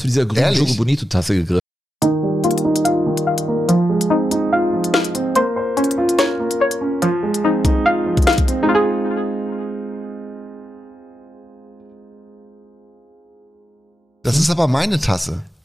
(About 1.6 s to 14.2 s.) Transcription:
2.02 grand piano D#3, synth pluck D#4, closed hi-hat
2.23 grand piano G3
2.44 grand piano A#3, synth pluck F4, closed hi-hat
2.51 closed hi-hat
2.58 closed hi-hat
2.65 grand piano D#4
2.76 closed hi-hat
2.85 grand piano F4, synth pluck F5, closed hi-hat
3.06 grand piano D#3
3.17 closed hi-hat
3.27 synth pluck F5
3.38 closed hi-hat
3.48 grand piano A#3
3.68 synth pluck F3, grand piano F3, closed hi-hat
3.90 grand piano G#3
4.01 closed hi-hat
4.10 grand piano C4, synth pluck D#4
4.31 grand piano D#4, closed hi-hat
4.52 grand piano F4, synth pluck F5
4.73 grand piano F3
4.84 closed hi-hat
4.94 synth pluck F5, snare
5.04 closed hi-hat
5.15 grand piano C4, closed hi-hat
5.35 grand piano A#3, synth pluck C5, closed hi-hat
5.56 grand piano C5
5.77 synth pluck C#4, grand piano C#4, closed hi-hat
5.84 closed hi-hat
5.91 closed hi-hat
5.98 grand piano F4
6.09 closed hi-hat
6.19 grand piano A#4, synth pluck C#5, snare, closed hi-hat
6.40 grand piano A#3
6.51 closed hi-hat
6.61 synth pluck C#5
6.71 closed hi-hat
6.81 grand piano C#4
7.02 grand piano F3, synth pluck F3, closed hi-hat
7.23 grand piano G#3
7.34 closed hi-hat
7.44 grand piano C4, synth pluck D#4
7.65 grand piano D#4, kick, closed hi-hat
7.85 grand piano F4, synth pluck F5
8.06 grand piano F3
8.17 kick, closed hi-hat
8.22 closed hi-hat
8.27 synth pluck F5, snare, closed hi-hat
8.33 closed hi-hat
8.38 kick, closed hi-hat
8.48 grand piano C4, closed hi-hat
8.63 grand piano G#3, synth pluck D#4
8.67 grand piano C4, synth pluck F4
8.71 grand piano D#4 F4, synth pluck G#4

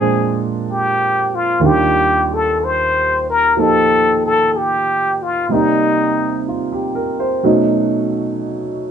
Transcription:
Already playing: grand piano A#2 F3 G#3 C4 D4, muted trumpet G#4
0.69 muted trumpet G4
1.35 muted trumpet F4
1.59 grand piano D#2 D#3 G3 D4
1.65 grand piano F4, muted trumpet G4
2.34 muted trumpet A4
2.64 muted trumpet C5
3.30 muted trumpet A#4
3.56 grand piano F3 A#3 D#4 G4, muted trumpet A4
4.26 muted trumpet A4
4.56 muted trumpet G4
5.23 muted trumpet F4
5.49 grand piano C3 G3 A#3 D5, muted trumpet D#4
5.54 grand piano D#4
6.48 grand piano F4
6.72 grand piano G4
6.95 grand piano A#4
7.20 grand piano C5
7.43 grand piano B2 F#3 A3 C#4 D#4

